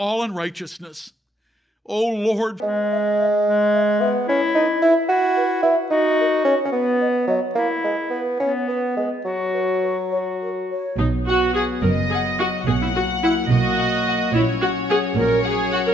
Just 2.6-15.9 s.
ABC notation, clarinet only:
X:1
M:6/8
L:1/8
Q:3/8=72
K:E
V:1 name="Clarinet"
G,3 G,3 | [K:B] E3 E3 | F3 B,3 | E3 B,3 |
F3 F3 | z6 | z6 | z6 |]